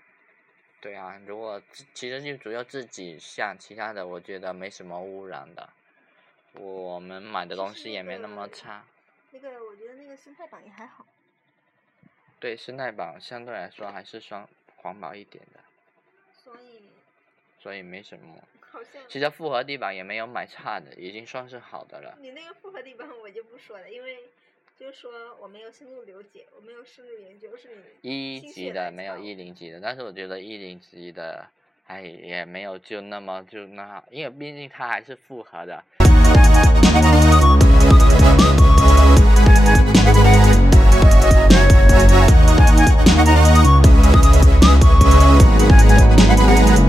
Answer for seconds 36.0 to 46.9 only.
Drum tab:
HH |x-x-xxx-x-x-xxx-|x-x-xxx-x-x-xxx-|x-x-xxx-x-x-xxx-|x-x-xxx-x-x-xxx-|
SD |--------o-------|--------o-------|--------o-------|--------o-------|
BD |o--o--o---------|o--o--o---o-o---|o--o--o---------|o--o--o---o-o---|

HH |x-x-xxx-x-x-xxx-|x-x-xxx-x-x-xxx-|x-x-xxx-x-x-xxx-|
SD |--------o-------|--------o-------|--------o-------|
BD |o--o--o---------|o--o--o---o-o---|o--o--o---------|